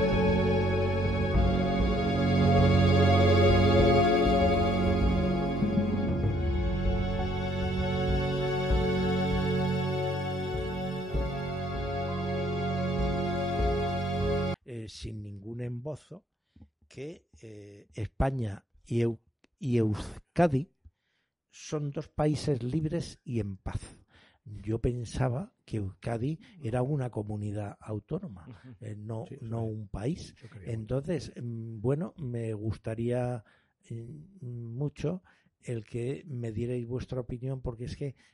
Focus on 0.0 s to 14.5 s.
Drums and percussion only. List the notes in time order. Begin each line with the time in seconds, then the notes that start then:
0.12 taiko
0.27 taiko low
1.04 taiko
1.20 taiko low
1.35 taiko
1.79 taiko
1.96 taiko low
2.11 taiko low
2.42 taiko low
2.57 taiko
2.72 taiko low
3.49 taiko
3.65 taiko low
3.79 taiko
4.25 taiko
4.41 taiko low
4.56 taiko low
4.86 taiko low
5.01 taiko
5.16 taiko low
5.62 taiko high
5.77 taiko high
5.94 taiko high
6.08 taiko low
6.23 taiko
6.54 taiko low
6.70 taiko low
6.85 taiko
7.00 taiko low
7.16 taiko low
7.62 taiko low
7.77 taiko low
7.93 taiko low
8.08 taiko
8.70 taiko
9.31 taiko
10.54 taiko
11.14 taiko
11.75 taiko
12.98 taiko
13.59 taiko
14.20 taiko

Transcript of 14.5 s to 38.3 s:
sin ningún embozo que España y Euskadi son dos países libres y en paz. Yo pensaba que Euskadi era una comunidad autónoma, eh, no, Sí, no un país. Entonces, mm, bueno, me gustaría mm, mucho el que me dierais vuestra opinión, porque es que